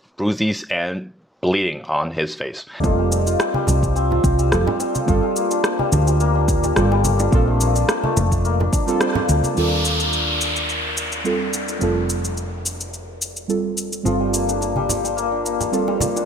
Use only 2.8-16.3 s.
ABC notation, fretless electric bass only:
X:1
M:4/4
L:1/8
Q:"Swing 16ths" 1/4=107
K:Gm
V:1 name="Fretless electric bass" clef=bass
F,,,2 z C,,2 C,, F,,, z | G,,, z2 D,,3 G,,,2 | B,,,2 z F,,,2 z2 D,, | E,,8 |
F,,,8 | G,,,8 |]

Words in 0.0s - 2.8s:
Bruises and bleeding on his face.